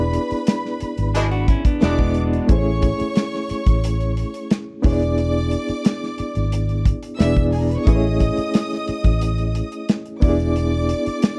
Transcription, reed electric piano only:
Already playing: B3 D4 E4 G#4 D5
1.81 B3 D4 E4 G#4 D5
2.47 A3 C#4 E4 G#4
2.52 C5
2.58 C#5
4.82 B3 D4 E4 G#4 C#5
4.93 D5
7.19 B3 D4 E4 G#4 D5
7.85 A3 C#4 E4 G#4
7.89 B4
7.96 C#5
10.20 B3 D4 E4 G4
10.24 D5
10.30 G#4

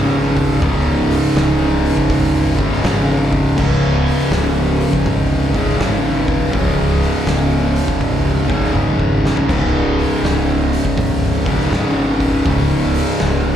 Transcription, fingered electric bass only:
Already playing: G#1
0.62 C#1
1.35 C#1
2.10 G#1
2.84 G#1
3.58 C#1
4.31 C#1
5.06 G#1
5.79 G#1
6.54 C#1
7.27 C#1
8.01 G#1
8.75 G#1
9.49 C#1
10.23 C#1
10.98 G#1
11.72 G#1
12.46 C#1
13.22 C#1

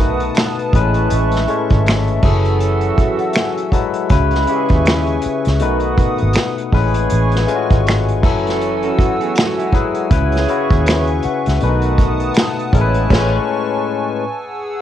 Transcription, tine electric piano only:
Already playing: B2 A3 D#4 B4
0.74 A2 G#3 C#4 B4
1.48 G#3 A3 C#4 C#5
2.23 F#3 E4 G#4 A4
2.98 E5
3.21 F#5
3.36 G#5
3.72 F#3 G#3 E4 B4 A5
4.10 C#3 C#4 E4 B4
4.47 C#3 C#4 E4 G4
4.56 G#4
5.60 B2 A3 D#4 B4
6.72 A2 G#3 C#4 B4
7.47 G#3 A3 C#4 F4
7.55 F#4
8.22 F#3 E4 A4 G#5
9.73 F#3 E4 G#4 B4
10.10 C#3 C#4 E4 B4
10.48 C#3 C#4 E4 F#4
10.87 B5
11.09 G#5
11.25 F#5
11.47 E5
11.61 B2 A3 D4 B4
11.69 D#4
12.72 A2 G#3 C#4 A#4
12.81 B4
13.10 A2 G#3 C#4
13.19 B4

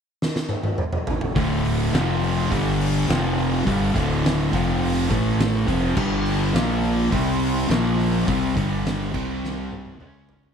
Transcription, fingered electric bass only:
1.36 D1
1.93 F1
2.52 G1
3.09 F1
3.67 G1
3.96 D1
4.53 F1
5.11 A1
5.68 F1
5.97 G1
6.54 A#1
7.12 C2
7.69 A#1
8.28 C2
8.57 G1
9.14 C2
10.00 C#2

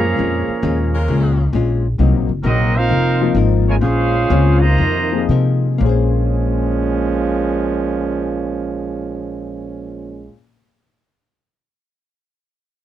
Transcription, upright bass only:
Already playing: F#2
0.19 F2
0.49 muted upright bass stroke
0.63 D#2
1.08 C#2
1.53 A#1
1.99 C2
2.14 A#1
2.29 F#1
2.44 A#1
2.89 F1
3.35 G#1
3.81 A#1
4.30 C#2
4.78 F2
5.29 C3
5.80 A#1

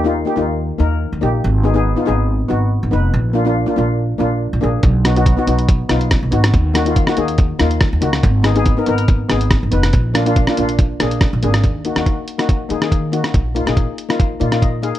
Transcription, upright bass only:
Already playing: D#2
0.37 D#2
0.80 D#2
1.13 D#2
1.23 A#1
1.44 G#1
2.08 G#1
2.51 G#1
2.83 G#1
2.93 F1
3.14 A#1
3.78 A#1
4.20 A#1
4.53 A#1
4.63 A#1
4.83 B1
5.47 B1
5.90 B1
6.23 B1
6.32 G#1
6.54 D#2
7.17 D#2
7.60 D#2
7.93 D#2
8.02 C#2
8.24 G#1
8.88 G#1
9.31 G#1
9.63 G#1
9.73 F1
9.94 A#1
10.58 A#1
11.01 A#1
11.33 A#1
11.43 G#1
11.64 D#2
11.96 D#2
12.70 D#3
13.34 A#1
13.67 A#1
14.41 A#2

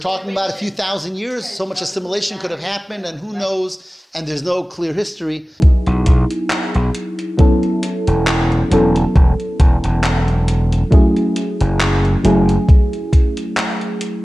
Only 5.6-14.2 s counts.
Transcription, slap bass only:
5.87 B1
6.07 B1
6.75 B1
8.08 E1
8.72 E1
9.16 E1
9.60 E1
9.84 E1
11.61 F#1
12.24 F#1

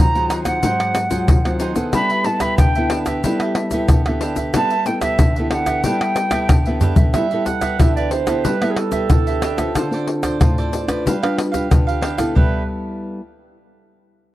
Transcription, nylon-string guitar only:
Already playing: D#3
0.15 F#3 C4 F4
0.45 F#3 C4 F4
0.63 G#2 F#3 C4
1.10 F#3 C4 F4
1.28 D#3
1.46 F#3 C4 F4
1.76 B3 E4 A4
1.95 G3
2.26 B3 E4 A4
2.59 D3
2.78 B3 E4 A4
3.25 G3 B3 E4 A4
3.73 B3 E4 A4
3.90 D3
4.08 B3 E4 A4
4.56 G3 B3 E4 A4
4.88 B3 E4 A4
5.21 D3
5.39 B3 E4 A4
5.86 G3 B3 E4 A4
6.32 B3 E4 A4
6.51 D3
6.67 B3 E4 A4
7.15 G3 B3 E4 A4
7.33 B3 E4 A4
7.79 D3 B3 E4 A4
8.27 B3 E4 A4
8.46 G3
8.62 B3 E4 A4
9.10 D3 B3 E4 A4
9.58 C4 F4 A4
9.74 D3
9.91 C4 F4 A4
10.40 A2 C4 F4 A4
10.88 D4 F4 B4
11.05 G3
11.23 D4 F4 B4
11.71 D3 D4 F4 B4
12.19 B3 E4 A4
12.36 G3 B3 E4 A4

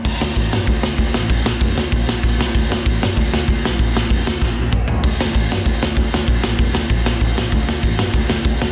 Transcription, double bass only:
0.05 D2
0.21 D2
0.37 A1
0.53 G2
0.68 D2
0.82 D2
0.98 D2
1.15 A1
1.30 A#1
1.44 A#1
1.62 F1
1.75 D2
1.93 A#1
2.06 A#1
2.24 A#1
2.38 C2
2.56 D2
2.70 D2
2.87 A1
3.02 G2
3.17 D2
3.33 D2
3.48 D2
3.66 B1
3.80 A#1
3.96 A#1
4.10 F1
4.26 D2
4.43 A#1
4.60 A#1
4.73 A#1
4.91 A#1
5.04 D2
5.23 D2
5.34 A1
5.51 G2
5.66 D2
5.82 D2
5.97 D2
6.13 D2
6.28 A#1
6.45 A#1
6.58 F1
6.73 D2
6.90 A#1
7.05 A#1
7.22 A#1
7.37 A#1
7.53 D2
7.68 D2
7.84 A1
7.98 G2
8.15 D2
8.29 D2
8.45 D2
8.61 D2

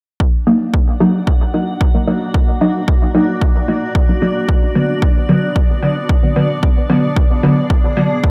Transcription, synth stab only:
0.47 F#3 A#3 D#4
1.00 F#3 A#3 D#4
1.54 F#3 A#3 D#4
1.95 F#3 A#3 D#4
2.08 F#3 A#3 D#4
2.61 F#3 A#3 D#4
3.15 F#3 A#3 D#4
3.68 F#3 A#3 D#4
4.09 F#3 A#3 D#4
4.22 F#3 A#3 D#4
4.75 D3 F#3 B3
5.29 D3 F#3 B3
5.83 D3 F#3 B3
6.23 D3 F#3 B3
6.36 D3 F#3 B3
6.90 D3 F#3 B3
7.43 D3 F#3 B3
7.97 D3 F#3 B3

